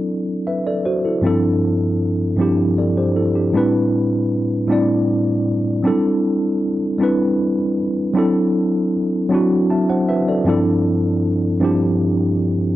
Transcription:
tine electric piano
Already playing: F#3 C4 D4 E4 A4
0.47 B4 E5
0.67 A4 D5
0.85 F#4 C5
1.05 E4 A4
1.22 G2 F3 C4 D4 E4
1.26 A4
2.37 G2 F3 C4 D4 E4
2.41 G4
2.78 A4 D5
2.97 G4 C5
3.16 E4 A4
3.35 D4 G4
3.53 A2 G3 C4 D4 E4
3.57 B4
4.68 A2 G3 C4 D4 E4
4.72 D5
5.83 F#3 C4 D4 E4
5.87 G3 A4
6.99 G3 C4 D4 E4
7.03 B4
8.14 F#3 C4 D4 E4
8.18 A4
9.29 F#3 C4 D4 E4
9.34 F#4
9.70 E5 A5
9.89 C5 F#5
10.09 B4 E5
10.28 A4 D5
10.45 G2 F3 C4 D4 E4
10.49 A4
11.60 G2 F3 C4 D4 E4
11.64 G4

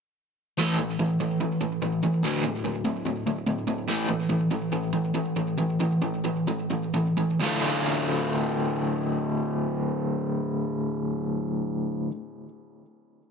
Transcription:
overdriven electric guitar
0.58 A2 E3 A3
0.78 A2 E3
0.99 A2 E3
1.20 A2 E3
1.41 A2 E3
1.61 A2 E3
1.82 A2 E3
2.03 A2 E3
2.23 D2 A2 D3
2.44 D2 A2
2.64 D2 A2
2.85 D2 A2
3.05 D2 A2
3.26 D2 A2
3.47 D2 A2
3.68 D2 A2
3.88 A2 E3 A3
4.08 A2 E3
4.29 A2 E3
4.51 A2 E3
4.72 A2 E3
4.93 A2 E3
5.14 A2 E3
5.36 A2 E3
5.58 A2 E3
5.80 A2 E3
6.02 A2 E3
6.24 A2 E3
6.47 A2 E3
6.70 A2 E3
6.94 A2 E3
7.17 A2 E3
7.40 D2 A2 D3 A3 F4

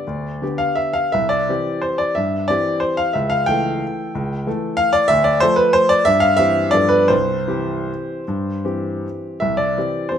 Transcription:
grand piano
Already playing: D5
0.07 D2
0.42 D3 B3 G4
0.58 F5
0.75 E5
0.93 F5
1.12 C2 E5
1.29 D5
1.49 E3 C4 G4
1.82 C5
1.98 D5
2.15 G2 E5
2.48 E3 C4 G4 D5
2.80 C5
2.97 F5
3.13 C#2 E5
3.30 F5
3.46 E3 A3 A4 G5
4.15 C#2
4.46 E3 A3 A4
4.77 F5
4.93 D5
5.08 D2 E5
5.24 D5
5.40 F3 A3 A4 C5
5.56 B4
5.73 C5
5.89 D5
6.05 G2 E5
6.20 F5
6.37 E3 C4 G4 E5
6.71 G2 F3 B3 A4 D5
6.89 B4
7.08 C2 C5
7.48 E3 C4 G4
8.28 G2
8.65 E3 C4 G4
9.40 C2 E5
9.57 D5
9.77 E3 C4 G4
10.09 E3 C4 G4 C5

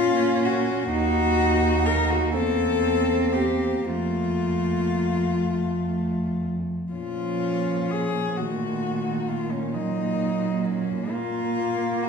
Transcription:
cello
Already playing: A#2 A#3 C#4 F4
0.45 F#4
0.92 D#2 D#4 F#4
1.86 A#4
2.10 F#4
2.33 E2 C4 A4
3.33 G4
3.84 F2 A3 F4
5.40 A3
6.92 A#2 F3 C#4 F4
7.91 G#4
8.37 D#3 A3 F#4
9.28 F4
9.51 C#4
9.74 F#3 A#3 D#4
10.66 C#4
11.11 A#3 F4
12.02 F#4

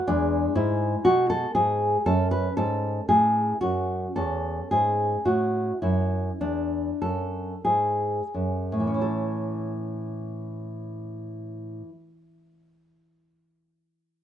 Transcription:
nylon-string guitar
0.07 E2 G#3 D4
0.55 G#2 E4
1.05 B2 F#4
1.30 A4
1.55 G#2 G#4
2.06 F#2 C#4 A4
2.31 B4
2.57 G#2 A4
3.09 A2 G#4
3.61 F#2 F#4
4.16 E2 C#4 A4
4.71 G#2 G#4
5.25 A2 F#4
5.82 F#2 E4
6.41 E2 D4
7.02 F#2 A4
7.65 G#2 G#4
8.34 F#2
8.72 A2
8.80 E3
8.87 C#4
8.94 E4
9.01 A4

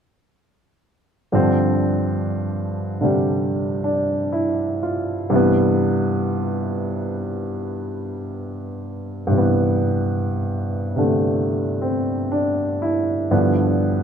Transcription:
grand piano
1.32 G2 D3 F3 C4
3.01 C3 D3 G3
3.84 D4
4.32 E4
4.83 F4
5.30 G2 C3 E3
5.36 B3
9.27 G2 C3
9.35 E3 B3
10.96 C3 D3 A3
11.82 C4
12.32 D4
12.82 E4
13.31 G2 D3 F3 B3

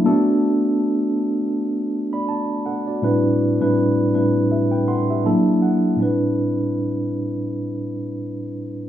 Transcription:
tine electric piano
0.04 A3 B3 D4 F#4 A4
2.13 D5 B5
2.29 A5
2.66 A4 F#5
2.87 F#4 D5
3.02 A2 G3 C4 D4 E4 B4
3.60 A2 G3 C4 D4 E4 B4
4.14 A2 G3 C4 D4 E4 B4
4.51 G4 E5
4.72 B4 G5
4.88 A4 F#5 C6
5.10 G4 E5
5.25 F#3 A#3 D4 E4 A4 A5
5.62 F#5
5.96 A2 G3 C4
6.00 D4 E4 B4

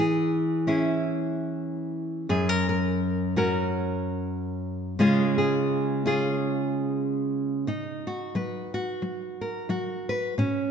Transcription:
nylon-string guitar
Already playing: E3 C#4
0.00 G#4
0.67 C#4 E4 G#4
2.29 F#2 G#4
2.49 A#4
2.69 A#4
3.36 C#4 F#4 A#4
4.99 C#3 G#3 C#4 F4 G#4
5.38 G#4
6.06 C#4 F4 G#4
7.67 B2 D#4
8.07 F#4
8.35 F#3 B4
8.74 F#4
9.02 F#3
9.41 A#4
9.69 F#3 F#4
10.09 B4
10.38 A#2 C#4

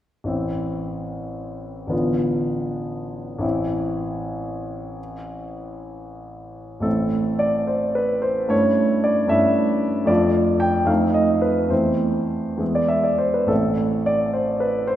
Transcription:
grand piano
0.24 A1 E3 C4 E4
1.87 A1 D3 B3 F4
3.39 A1 E3 C4 E4
6.80 A1 A3 C4 E4 A4
7.39 D5
7.67 C5
7.95 B4
8.22 C5
8.48 G2 A3 C#4 E4 C#5
9.04 D5
9.27 G2 A3 C#4 E4 E5
10.05 F2 A3 D4 F4 D5
10.60 G5
10.85 F2 A3 C4 D#4 F5
11.14 D#5
11.42 B4
11.69 E2 A3 C4 E4 C5
12.57 E2 G#3 B3 E4
12.75 D5
12.88 E5
13.04 D5
13.18 C5
13.34 B4
13.46 A1 A3 C4 E4 A4
14.06 D5
14.33 C5
14.60 B4
14.87 C5

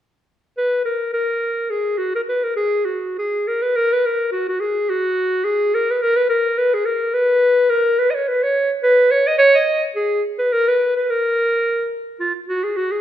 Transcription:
clarinet
0.58 B4
0.85 A#4
1.13 A#4
1.70 G#4
1.98 F#4
2.15 A#4
2.29 B4
2.43 A#4
2.56 G#4
2.85 F#4
3.18 G#4
3.48 A#4
3.62 B4
3.76 A#4
3.93 B4
4.06 A#4
4.32 F#4
4.48 F#4
4.60 G#4
4.89 F#4
5.45 G#4
5.75 A#4
5.91 B4
6.02 A#4
6.16 B4
6.29 A#4
6.58 B4
6.74 G#4
6.86 A#4
7.14 B4
7.70 A#4
7.99 B4
8.10 D#5
8.14 C#5
8.28 B4
8.43 C#5
8.83 B4
9.11 C#5
9.27 D#5
9.37 C#5 D#5
9.54 D#5
9.96 G#4
10.39 B4
10.52 A#4
10.68 B4
10.96 B4
11.10 A#4
12.20 F4
12.48 F#4
12.64 G#4
12.77 F#4
12.92 G#4

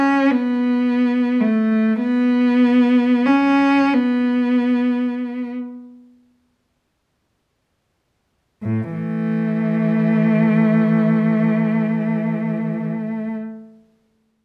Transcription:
cello
Already playing: C#4
0.30 B3
1.40 A3
2.00 B3
3.26 C#4
3.94 B3
8.63 A2
8.93 E3 A3

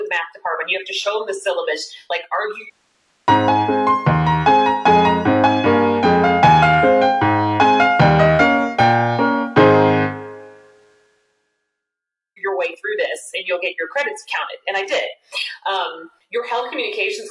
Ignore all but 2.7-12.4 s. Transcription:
upright piano
3.28 G#2 C4 A#5
3.48 G#5
3.68 G#3 C4 C5
3.87 C6
4.06 D#2
4.26 A#5
4.46 G#3 C4 C5 G#5
4.66 A#5
4.85 F2 G#3 G#5
5.05 A#5
5.25 G#2 C4
5.44 G#5
5.64 G2 A#3
6.03 F2 G#3 G5
6.24 F5
6.43 D#2 G#5
6.62 F5
6.83 G#3 C4 C5
7.01 G5
7.21 G#2
7.60 G#3 C4 C5 G#5
7.80 F5
7.99 D#2 G3 G5
8.19 D#5
8.39 A#3 C#4 A#4 F5
8.79 A#2 G5
9.19 A#3 C#4 A#4
9.56 G#2 D#3 C4 D#4 G#4 C5 C6

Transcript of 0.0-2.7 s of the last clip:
the math department. You have to show them the syllabus, like argue